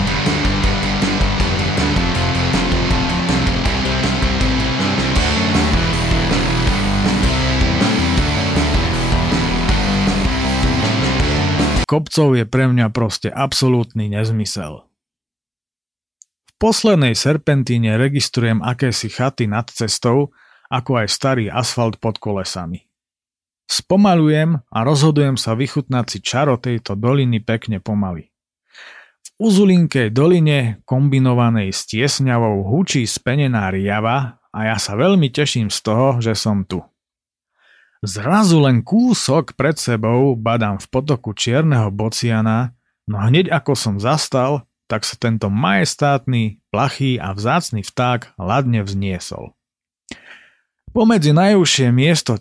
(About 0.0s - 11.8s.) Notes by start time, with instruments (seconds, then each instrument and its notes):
Already playing: analog synth bass F1
0.06 distorted electric guitar G2 D3 G3 B3 D4, crash
0.25 analog synth bass D2, distorted electric guitar G2 D3 G3 B3 D4, snare, crash
0.43 analog synth bass G1, distorted electric guitar G2 D3 G3, kick, crash
0.63 analog synth bass G1, distorted electric guitar G2 D3 G3 B3 D4, kick, crash
0.83 analog synth bass G1, distorted electric guitar G2 D3 G3, crash
1.01 analog synth bass G1, distorted electric guitar G2 D3 G3, snare, crash
1.20 analog synth bass G1, distorted electric guitar G2 D3 G3, kick, crash
1.39 analog synth bass F1, distorted electric guitar G2 D3 G3, kick, crash
1.57 distorted electric guitar G2 D3 G3 B3 D4, crash
1.76 analog synth bass D2, distorted electric guitar G2 D3 G3 B3 D4, snare, crash
1.96 analog synth bass F1, distorted electric guitar F2 C3 F3 A3 C4, kick, crash
2.00 distorted electric guitar F4
2.13 analog synth bass F1, distorted electric guitar F2 C3 F3, crash
2.33 analog synth bass F1, distorted electric guitar F2 C3 F3, crash
2.53 analog synth bass F1, distorted electric guitar F2 C3 F3, snare, crash
2.71 analog synth bass F1, distorted electric guitar F2 C3 F3, kick, crash
2.89 analog synth bass D1, distorted electric guitar F2 C3 F3 A3 C4 F4, kick, crash
3.08 distorted electric guitar F2 C3 F3 A3 C4 F4, crash
3.27 analog synth bass C2, distorted electric guitar F2 C3 F3, snare, crash
3.45 analog synth bass F1, distorted electric guitar F2 C3 F3, kick, crash
3.65 analog synth bass C2, distorted electric guitar C3 E3 G3 C4 E4, kick, crash
3.84 analog synth bass C2, distorted electric guitar C3 G3 C4, crash
4.03 analog synth bass C2, distorted electric guitar C3 G3 C4, snare, crash
4.21 analog synth bass C2, distorted electric guitar C3 G3 C4, kick, crash
4.40 analog synth bass A1, distorted electric guitar C3 G3 C4, kick, crash
4.58 distorted electric guitar C3 E3 G3 C4 E4, crash
4.78 analog synth bass G2, distorted electric guitar C3 E3 G3 C4 E4, snare
4.97 analog synth bass C2, distorted electric guitar C3 G3 C4, snare
5.15 analog synth bass D2, distorted electric guitar D3 F#3 A3 F#4, kick, crash
5.20 distorted electric guitar D4
5.36 analog synth bass F#2
5.54 analog synth bass D#2, snare, open hi-hat
5.72 analog synth bass E1, distorted electric guitar E2 B2 E3 G3 B3 E4, kick
5.93 analog synth bass E1, open hi-hat
6.11 analog synth bass E1, kick
6.29 analog synth bass D1, distorted electric guitar E2 B2 E3, snare, open hi-hat
6.49 analog synth bass E1
6.65 analog synth bass G1, distorted electric guitar G2 D3 G3 B3 D4, kick, open hi-hat
6.86 analog synth bass G1
7.04 analog synth bass B1, snare, open hi-hat
7.22 analog synth bass C2, distorted electric guitar C3 G3 C4 E4, kick, crash
7.26 distorted electric guitar C3
7.43 analog synth bass C2
7.61 analog synth bass E2, kick
7.78 analog synth bass A2, distorted electric guitar C3 G3 C4, snare, open hi-hat
7.99 analog synth bass E2
8.16 analog synth bass D2, distorted electric guitar D3 F#3 A3, kick, open hi-hat
8.20 distorted electric guitar D4
8.37 analog synth bass F#2
8.55 analog synth bass D2, snare, open hi-hat
8.73 analog synth bass E1, distorted electric guitar E2 B2 E3 G3 B3 E4, kick
8.93 analog synth bass E1, open hi-hat
9.12 analog synth bass E1, kick
9.30 analog synth bass D1, distorted electric guitar E2 B2, snare, open hi-hat
9.34 distorted electric guitar E3
9.51 analog synth bass E1
9.68 analog synth bass G1, distorted electric guitar G2 D3 G3 B3 D4, kick, open hi-hat
9.72 distorted electric guitar G3
9.88 analog synth bass G1
10.07 analog synth bass E1, snare, open hi-hat
10.23 analog synth bass C2, distorted electric guitar C3 G3 C4 E4, kick
10.44 analog synth bass C2, open hi-hat
10.63 analog synth bass E2, kick
10.81 analog synth bass A2, distorted electric guitar C3 G3 C4, snare
11.01 analog synth bass C2, snare
11.19 analog synth bass D2, distorted electric guitar D3 F#3 A3 D4, kick, crash
11.38 analog synth bass F#2
11.58 analog synth bass D2, snare, open hi-hat
11.76 analog synth bass E1, distorted electric guitar E2 B2 E3 G3 B3 E4, kick, crash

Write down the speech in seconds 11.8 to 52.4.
kopcov je pre mňa proste absolútny nezmysel poslednej serpentíne registrujem akési chaty nad cestou, ako aj starý asfalt pod kolesami. Spomalujem a rozhodujem sa vychutnať si čaro tejto doliny pekne pomaly. V uzulinkej doline, kombinovanej s tiesňavou, hučí spenená riava a ja sa veľmi teším z toho, že som tu. Zrazu len kúsok pred sebou badám v potoku čierneho bociana, no hneď ako som zastal, tak sa tento majestátny, plachý a vzácny vták ladne vzniesol. Pomedzi najúžšie miesto